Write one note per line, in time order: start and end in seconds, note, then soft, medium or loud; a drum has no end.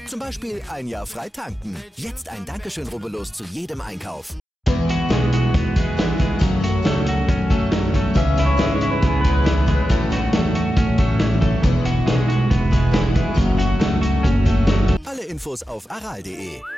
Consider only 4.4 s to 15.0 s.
4.66 5.03 E2 medium
4.66 5.76 E2 medium
4.66 4.89 E3 medium
4.66 4.89 G#3 medium
4.66 4.89 B3 medium
4.66 4.88 E4 medium
4.66 4.86 F#4 medium
4.66 kick loud
4.66 closed hi-hat medium
4.87 5.09 B3 soft
4.87 5.10 E4 medium
4.87 5.10 F#4 soft
4.87 5.32 F#4 medium
4.87 closed hi-hat medium
5.08 5.45 B1 medium
5.08 5.75 G#3 medium
5.08 5.76 G#3 medium
5.08 5.76 B3 medium
5.08 5.76 E4 medium
5.08 5.75 F#4 medium
5.08 snare medium
5.08 closed hi-hat medium
5.33 6.42 F#4 medium
5.33 closed hi-hat medium
5.54 6.25 E2 loud
5.54 6.43 B3 medium
5.54 kick loud
5.54 closed hi-hat medium
5.76 6.20 G#3 medium
5.76 5.96 B3 medium
5.76 5.98 E4 soft
5.76 5.98 F#4 medium
5.76 kick medium
5.76 closed hi-hat medium
5.97 6.42 E3 medium
5.97 6.19 G#3 medium
5.97 6.20 B3 medium
5.97 6.17 E4 medium
5.97 6.16 F#4 medium
5.97 snare loud
5.97 closed hi-hat medium
6.18 6.42 G#3 medium
6.18 6.40 B3 soft
6.18 6.41 E4 soft
6.18 6.40 F#4 medium
6.18 kick medium
6.18 closed hi-hat medium
6.39 6.62 F#2 medium
6.39 6.77 F#2 medium
6.39 6.62 C#3 medium
6.39 6.62 F#3 medium
6.39 6.61 A3 medium
6.39 6.60 C#4 medium
6.39 6.59 F#4 medium
6.39 kick loud
6.39 closed hi-hat medium
6.43 7.51 F#2 medium
6.61 6.81 F#3 soft
6.61 6.82 A3 soft
6.61 6.84 C#4 soft
6.61 6.84 F#4 medium
6.61 7.08 F#4 medium
6.61 closed hi-hat medium
6.82 7.20 C#2 medium
6.82 7.49 F#3 medium
6.82 7.49 A3 medium
6.82 7.50 A3 medium
6.82 7.50 C#4 medium
6.82 7.49 F#4 medium
6.82 snare loud
6.82 closed hi-hat medium
7.07 8.17 F#4 medium
7.07 closed hi-hat medium
7.28 8.00 F#2 loud
7.28 9.03 C#4 medium
7.28 kick loud
7.28 closed hi-hat medium
7.50 7.70 F#3 soft
7.50 7.94 A3 medium
7.50 7.71 A3 medium
7.50 7.72 C#4 medium
7.50 7.72 F#4 medium
7.50 kick medium
7.50 closed hi-hat medium
7.71 7.94 F#3 medium
7.71 8.16 F#3 medium
7.71 7.94 A3 medium
7.71 7.93 C#4 medium
7.71 7.92 F#4 medium
7.71 snare loud
7.71 closed hi-hat medium
7.93 8.14 F#3 soft
7.93 8.15 A3 soft
7.93 8.17 A3 medium
7.93 8.14 C#4 medium
7.93 8.15 F#4 soft
7.93 kick medium
7.93 closed hi-hat medium
8.14 8.51 C#2 medium
8.14 8.37 C#3 medium
8.14 9.25 C#3 medium
8.14 8.37 E3 medium
8.14 8.37 B3 medium
8.14 8.36 C#4 medium
8.14 8.34 G#4 medium
8.14 8.44 E5 loud
8.14 kick medium
8.14 closed hi-hat medium
8.35 8.56 B3 soft
8.35 8.56 C#4 medium
8.35 8.82 E4 medium
8.35 8.57 G#4 medium
8.35 snare soft
8.35 closed hi-hat medium
8.45 8.60 C#5 medium
8.56 8.95 G#1 medium
8.56 9.43 E3 medium
8.56 9.24 G#3 medium
8.56 9.24 B3 medium
8.56 9.23 C#4 medium
8.56 9.23 G#4 medium
8.56 8.74 E5 medium
8.56 snare loud
8.56 closed hi-hat medium
8.75 8.91 C#5 medium
8.81 10.12 E4 medium
8.81 closed hi-hat medium
8.91 9.07 B4 medium
9.02 9.74 C#2 loud
9.02 9.90 B3 medium
9.02 kick medium
9.02 closed hi-hat medium
9.07 9.19 G#4 medium
9.21 9.45 C#4 medium
9.21 9.46 G#4 medium
9.21 9.31 B4 medium
9.21 kick medium
9.21 closed hi-hat medium
9.25 9.67 G#3 medium
9.25 9.44 B3 soft
9.33 10.17 B4 medium
9.44 9.67 E3 medium
9.44 10.16 E3 medium
9.44 9.67 B3 medium
9.44 9.66 C#4 medium
9.44 9.65 G#4 medium
9.44 snare loud
9.44 closed hi-hat medium
9.66 9.90 G#3 medium
9.66 9.90 B3 soft
9.66 9.90 C#4 medium
9.66 9.89 G#4 medium
9.66 kick medium
9.66 closed hi-hat medium
9.89 10.25 A1 medium
9.89 10.11 A2 medium
9.89 10.98 A2 medium
9.89 10.11 E3 medium
9.89 10.11 F#3 medium
9.89 10.10 A3 medium
9.89 10.09 C#4 medium
9.89 10.09 F#4 medium
9.89 kick loud
9.89 closed hi-hat medium
10.10 10.34 F#3 soft
10.10 10.33 A3 soft
10.10 10.33 C#4 soft
10.10 10.32 F#4 medium
10.10 10.55 F#4 medium
10.10 snare soft
10.10 closed hi-hat medium
10.33 10.69 E2 medium
10.33 11.01 F#3 medium
10.33 10.97 A3 medium
10.33 10.99 A3 medium
10.33 10.99 C#4 medium
10.33 10.98 F#4 medium
10.33 snare medium
10.33 closed hi-hat medium
10.55 11.65 F#4 medium
10.55 closed hi-hat medium
10.77 11.48 A1 loud
10.77 11.64 C#4 medium
10.77 kick loud
10.77 closed hi-hat medium
10.98 11.20 F#3 medium
10.98 11.40 A3 medium
10.98 11.21 A3 soft
10.98 11.21 C#4 medium
10.98 11.20 F#4 medium
10.98 kick medium
10.98 closed hi-hat medium
11.20 11.63 E3 medium
11.20 11.43 F#3 medium
11.20 11.42 A3 medium
11.20 11.41 C#4 medium
11.20 11.41 F#4 medium
11.20 snare medium
11.20 closed hi-hat medium
11.41 11.63 F#3 soft
11.41 11.63 A3 medium
11.41 11.64 A3 soft
11.41 11.64 C#4 medium
11.41 11.64 F#4 medium
11.41 kick medium
11.41 closed hi-hat medium
11.62 11.99 E1 medium
11.62 12.72 E2 medium
11.62 11.85 E3 medium
11.62 11.86 G#3 medium
11.62 11.86 B3 medium
11.62 11.86 E4 medium
11.62 11.85 F#4 medium
11.62 kick medium
11.62 closed hi-hat medium
11.85 12.06 B3 soft
11.85 12.08 E4 soft
11.85 12.27 F#4 medium
11.85 12.08 F#4 soft
11.85 closed hi-hat medium
12.06 12.43 B1 medium
12.06 12.71 G#3 medium
12.06 12.72 G#3 medium
12.06 12.72 B3 medium
12.06 12.71 E4 medium
12.06 12.69 F#4 medium
12.06 snare medium
12.06 closed hi-hat medium
12.28 13.37 F#4 medium
12.28 closed hi-hat medium
12.50 13.22 E1 loud
12.50 13.37 B3 medium
12.50 kick loud
12.50 closed hi-hat medium
12.71 13.14 G#3 medium
12.71 12.90 B3 soft
12.71 12.92 E4 medium
12.71 12.92 F#4 medium
12.71 kick medium
12.71 closed hi-hat medium
12.91 13.37 E3 medium
12.91 13.14 G#3 soft
12.91 13.15 B3 medium
12.91 13.15 E4 medium
12.91 13.13 F#4 medium
12.91 snare loud
12.91 closed hi-hat medium
13.14 13.37 G#3 medium
13.14 13.35 B3 soft
13.14 13.36 E4 soft
13.14 13.36 F#4 medium
13.14 kick medium
13.14 closed hi-hat medium
13.34 13.73 F#1 medium
13.34 13.58 F#2 medium
13.34 14.46 F#2 medium
13.34 13.58 C#3 medium
13.34 13.58 F#3 medium
13.34 13.57 A3 medium
13.34 13.56 C#4 medium
13.34 13.56 F#4 medium
13.34 kick loud
13.34 closed hi-hat medium
13.57 13.78 F#3 soft
13.57 13.79 A3 soft
13.57 13.80 C#4 medium
13.57 13.80 F#4 medium
13.57 14.00 F#4 medium
13.57 closed hi-hat medium
13.80 14.16 C#2 medium
13.80 14.46 F#3 medium
13.80 14.45 A3 medium
13.80 14.46 A3 medium
13.80 14.47 C#4 medium
13.80 14.44 F#4 medium
13.80 snare medium
13.80 closed hi-hat medium
14.01 14.97 F#4 medium
14.01 closed hi-hat medium
14.23 14.96 F#1 loud
14.23 14.97 C#4 medium
14.23 kick loud
14.23 closed hi-hat medium
14.45 14.66 F#3 soft
14.45 14.88 A3 medium
14.45 14.67 A3 soft
14.45 14.69 C#4 medium
14.45 14.68 F#4 medium
14.45 kick medium
14.45 closed hi-hat medium
14.67 14.88 F#3 medium
14.67 14.97 F#3 medium
14.67 14.88 A3 medium
14.67 14.87 C#4 medium
14.67 14.86 F#4 medium
14.67 snare loud
14.67 closed hi-hat medium
14.87 14.97 F#3 soft
14.87 14.97 A3 soft
14.87 14.97 A3 medium
14.87 14.97 C#4 soft
14.87 14.97 F#4 soft
14.87 kick medium
14.87 closed hi-hat medium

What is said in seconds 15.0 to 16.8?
Alle Infos auf aral.de.